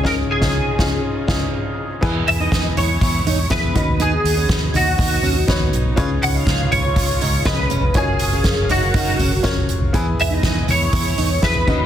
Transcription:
Already playing: C#3 C#4 D#4 F4 G#4
0.04 C#2 C#3 C#4 D#4 F4 G#4 A#4, kick, snare, crash
0.31 G#4
0.40 C#2 C#4 D#4 F4 G#4, kick, snare
0.78 C#2 C#4 D#4 F4 G#4, kick, snare
1.27 C#2 C#4 D#4 F4 G#4, kick, snare, crash
2.01 E2 E3 G#3 B3 E4 G#4 B4 G#5, kick, crash
2.27 E2 E5, hi-hat pedal, open hi-hat
2.40 D#4 D#5
2.52 E2, kick, snare, hi-hat pedal, open hi-hat
2.76 E2 E4 C#5, floor tom, hi-hat pedal, open hi-hat
3.01 E2 E4, kick, hi-hat pedal, open hi-hat
3.25 E2 D#4, hi-hat pedal, open hi-hat
3.50 E2 B3 E4 G#4 B4 E5, kick, snare, hi-hat pedal, open hi-hat
3.63 floor tom
3.74 D#2 D#3 F#3 B3 C#4 D#4 F#4 B4 D#5, kick, hi-hat pedal, open hi-hat
3.88 floor tom
4.00 D#4 G#4, hi-hat pedal, open hi-hat
4.24 D#2, hi-hat pedal, open hi-hat
4.37 C#4
4.49 D#2, kick, snare, hi-hat pedal, open hi-hat
4.74 D#2 D#4 F#4, floor tom, hi-hat pedal, open hi-hat
4.98 D#2 D#4, kick, hi-hat pedal, open hi-hat
5.23 D#2 C#4, hi-hat pedal, open hi-hat
5.47 D#2 B3 D#4 F#4 B4 C#5, kick, snare, hi-hat pedal, open hi-hat
5.60 floor tom
5.73 B1, hi-hat pedal, open hi-hat
5.85 floor tom
5.96 C#2 C#3 G#3 C#4 F4 G#4 B4 C#5, kick, hi-hat pedal, open hi-hat
6.22 C#2 F#5, hi-hat pedal, open hi-hat
6.34 D#4 F5
6.47 C#2, kick, snare, hi-hat pedal, open hi-hat
6.72 C#2 F4 C#5, floor tom, hi-hat pedal, open hi-hat
6.96 C#2 F4, kick, hi-hat pedal, open hi-hat
7.21 C#2 D#4, hi-hat pedal, open hi-hat
7.45 C#2 C#4 F4 G#4 B4 D#5, kick, snare, hi-hat pedal, open hi-hat
7.58 floor tom
7.70 F1 C#4, hi-hat pedal, open hi-hat
7.82 floor tom
7.94 F#1 F#3 C#4 D#4 F4 F#4 G#4 A#4 C#5 F5, kick, hi-hat pedal, open hi-hat
8.19 F#1, hi-hat pedal, open hi-hat
8.33 C#4
8.44 F#1, kick, snare, hi-hat pedal, open hi-hat
8.69 F#1 D#4 F#4, floor tom, hi-hat pedal, open hi-hat
8.94 F#1 D#4, kick, hi-hat pedal, open hi-hat
9.19 F#1 C#4, floor tom, hi-hat pedal, open hi-hat
9.43 F#1 C#4 F4 F#4 A#4 C#5, kick, snare, hi-hat pedal, open hi-hat
9.57 floor tom
9.69 F1, hi-hat pedal, open hi-hat
9.81 floor tom
9.93 E2 E3 G#3 B3 E4 G#4 B4 G#5, kick, hi-hat pedal, open hi-hat
10.18 E2 E5, hi-hat pedal, open hi-hat
10.31 D#4 D#5
10.43 E2, kick, snare, hi-hat pedal, open hi-hat
10.68 E2 E4 C#5, floor tom, hi-hat pedal, open hi-hat
10.93 E2 E4, kick, hi-hat pedal, open hi-hat
11.18 E2 D#4, hi-hat pedal, open hi-hat
11.42 E2 B3 E4 G#4 B4 E5, kick, snare, hi-hat pedal, open hi-hat
11.55 floor tom
11.67 D#2 D#3 F#3 B3 C#4 D#4 F#4 B4 D#5, kick, crash
11.80 floor tom

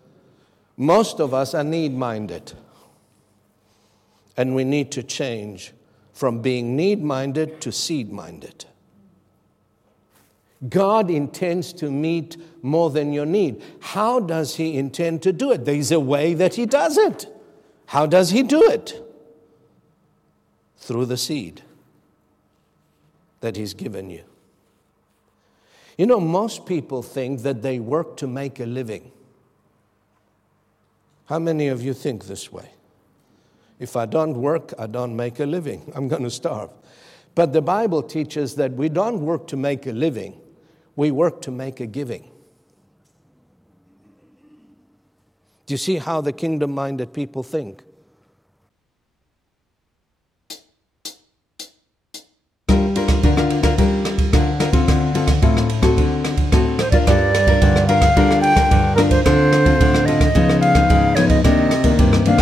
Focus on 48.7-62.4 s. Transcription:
50.50 closed hi-hat
51.05 closed hi-hat
51.59 closed hi-hat
52.14 closed hi-hat
52.68 G3 D4 F4 A#4, kick, cross-stick, ride
52.96 D4 F4 A#4, ride
53.08 kick, cross-stick, ride
53.23 D3 D4 F4 A#4, kick, ride
53.37 D4 F4 A#4, cross-stick
53.50 ride
53.63 D4 F4 A#4, kick, cross-stick, ride
53.78 G3 D4 F4 A#4, kick, ride
54.05 cross-stick, ride
54.18 kick, ride
54.33 D3 D4 F4 A#4, kick, cross-stick, ride
54.60 D4 F4 A#4, cross-stick, ride
54.72 C4 F4 A4, kick, ride
54.87 D3, kick, cross-stick, ride
55.14 C4 F4 A4, ride
55.27 kick, cross-stick, ride
55.42 A2 C4 F4 A4, kick, ride
55.57 cross-stick
55.69 ride
55.82 C4 F#4 A4, kick, cross-stick, ride
55.97 D3, kick, ride
56.24 cross-stick, ride
56.37 kick, ride
56.52 A2 C4 F#4 A4, kick, cross-stick, ride
56.79 C5, cross-stick, ride
56.91 D4 F4 A#4 D5, kick, ride
57.07 G2 G3 D5, kick, cross-stick, ride
57.35 cross-stick, ride
57.47 D4 F4 A#4, kick, ride
57.62 G2 D3, kick, ride
57.76 cross-stick
57.87 D4 F4 A#4 F5, ride
58.02 kick, cross-stick, ride
58.16 D3 G3 D4 F4 A#4, kick, ride
58.31 cross-stick
58.41 G5, ride
58.56 D4 F4 A#4, kick, cross-stick, ride
58.71 G2 D3, kick, ride
58.95 D4 F4 A#4, cross-stick, ride
59.10 C5, kick, ride
59.24 D3 C4 F4 A4 C5, kick, cross-stick, ride
59.53 cross-stick, ride
59.65 C4 F4 A4, kick, ride
59.80 A2 D3, kick, ride
59.95 cross-stick
60.06 C4 F4 A4 D#5, ride
60.20 kick, cross-stick, ride
60.35 C#3 F3 B3 D#4, kick, ride
60.49 cross-stick
60.60 F5, ride
60.75 F3 B3 D#4, kick, cross-stick, ride
60.90 G#2 C#3, kick, ride
61.15 F3 B3 D#4 C#5, cross-stick, ride
61.29 D#5, kick, ride
61.44 C3 D#3 A#3 D4 D#5, kick, cross-stick, ride
61.71 cross-stick, ride
61.84 D#3 A#3 D4, kick, ride
61.99 G2 C3, kick, ride
62.13 cross-stick
62.26 D#3 A#3 D4 F5, ride
62.38 cross-stick, ride

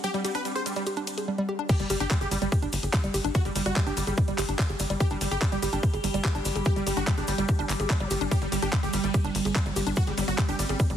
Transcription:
Already playing: G3 C4 D4 G4 F#5
0.04 G3 G4, closed hi-hat, shaker
0.14 G3, closed hi-hat, shaker
0.25 G3 G4, closed hi-hat, shaker
0.34 D4 B4, closed hi-hat, shaker
0.45 G3, closed hi-hat, shaker
0.56 G#4 C5, closed hi-hat, shaker
0.66 G3, closed hi-hat, shaker
0.76 G3, closed hi-hat, shaker
0.86 G4, closed hi-hat, shaker
0.96 D4, closed hi-hat, shaker
1.07 closed hi-hat, shaker
1.18 G#4, closed hi-hat, shaker
1.28 G3
1.38 G3
1.49 G4
1.59 D4
1.69 G3 G4, kick, closed hi-hat, crash, shaker
1.80 G1 G3, closed hi-hat, shaker
1.90 G1 G3 G4, open hi-hat, shaker
2.00 G1 D4 G4, closed hi-hat, shaker
2.10 G3, kick, clap, closed hi-hat, shaker
2.21 G1 G4 G#4, closed hi-hat, shaker
2.31 G1 G3, open hi-hat, shaker
2.42 G1 G3, closed hi-hat, shaker
2.52 G4, kick, closed hi-hat, shaker
2.62 G1 D4, closed hi-hat, shaker
2.73 G1, open hi-hat, shaker
2.83 G1 G#4, closed hi-hat, shaker
2.93 G3, kick, clap, closed hi-hat, shaker
3.04 G1 G3, closed hi-hat, shaker
3.14 G1 G4, open hi-hat, shaker
3.25 G1 D4, closed hi-hat, shaker
3.35 F#4, kick, closed hi-hat, shaker
3.45 G1 G3 G#4, closed hi-hat, shaker
3.56 G1 G3, open hi-hat, shaker
3.66 G1 G3 F#4, closed hi-hat, shaker
3.76 G3 G4, kick, clap, closed hi-hat, shaker
3.87 G1 D4 G4, closed hi-hat, shaker
3.97 G1 G3, open hi-hat, shaker
4.07 G1 G3 G#4, closed hi-hat, shaker
4.17 G3, kick, closed hi-hat, shaker
4.28 G1 G3, closed hi-hat, shaker
4.38 G1 G4, clap, open hi-hat, shaker
4.48 G1 D4, closed hi-hat, shaker
4.59 kick, clap, closed hi-hat, shaker
4.69 G1 G#4, closed hi-hat, shaker
4.79 G1 G3, open hi-hat, shaker
4.89 G1 G3, closed hi-hat, shaker
5.00 G4, kick, closed hi-hat, shaker
5.10 G1 G3 D4, closed hi-hat, shaker
5.21 G1 G3, open hi-hat, shaker
5.31 G1 G4 G#4, closed hi-hat, shaker
5.42 G3, kick, clap, closed hi-hat, shaker
5.52 G1 G3 G4, closed hi-hat, shaker
5.62 G1 G3 G4, open hi-hat, shaker
5.73 G1 G3 D4, closed hi-hat, shaker
5.83 kick, closed hi-hat, shaker
5.93 G1 G#4, closed hi-hat, shaker
6.04 G1 G3, open hi-hat, shaker
6.14 G1 G3, closed hi-hat, shaker
6.25 G4, kick, clap, closed hi-hat, shaker
6.35 G1 D4, closed hi-hat, shaker
6.45 G1, open hi-hat, shaker
6.56 G1 G#4, closed hi-hat, shaker
6.65 G3 G4, kick, closed hi-hat, shaker
6.76 G1 G3, closed hi-hat, shaker
6.86 G1 G3 G4, open hi-hat, shaker
6.97 G1 D4 F#4, closed hi-hat, shaker
7.07 G3, kick, clap, closed hi-hat, shaker
7.17 G1 D4 G#4, closed hi-hat, shaker
7.27 G1 G3, open hi-hat, shaker
7.38 G1 G3, closed hi-hat, shaker
7.48 G4, kick, closed hi-hat, shaker
7.59 G1 D4, closed hi-hat, shaker
7.69 G1, clap, open hi-hat, shaker
7.80 G1 G#4, closed hi-hat, shaker
7.89 G3, kick, clap, closed hi-hat, shaker
8.00 G1 G3, closed hi-hat, shaker
8.11 G1 G4, open hi-hat, shaker
8.21 G1 D4, closed hi-hat, shaker
8.31 G3 C4 G4, kick, closed hi-hat, shaker
8.42 G1 G3, closed hi-hat, shaker
8.52 G1 G3 G4, open hi-hat, shaker
8.62 G1 D4 G4, closed hi-hat, shaker
8.73 G3, kick, clap, closed hi-hat, shaker
8.83 G1 G4 G#4, closed hi-hat, shaker
8.93 G1 G3, open hi-hat, shaker
9.04 G1 G3, closed hi-hat, shaker
9.14 G4, kick, closed hi-hat, shaker
9.24 G1 D4, closed hi-hat, shaker
9.35 G1, open hi-hat, shaker
9.45 G1 G#4, closed hi-hat, shaker
9.56 G3, kick, clap, closed hi-hat, shaker
9.66 G1 G3, closed hi-hat, shaker
9.76 G1 G4, open hi-hat, shaker
9.87 G1 D4, closed hi-hat, shaker
9.96 F#4, kick, closed hi-hat, shaker
10.07 G1 G3 G#4, closed hi-hat, shaker
10.18 G1 G3, open hi-hat, shaker
10.28 G1 G3 F#4, closed hi-hat, shaker
10.38 G3 G4, kick, clap, closed hi-hat, shaker
10.48 G1 D4 G4, closed hi-hat, shaker
10.59 G1 G3, open hi-hat, shaker
10.69 G1 G3 G#4, closed hi-hat, shaker
10.79 G3, kick, closed hi-hat, shaker
10.90 G1 G3, closed hi-hat, shaker

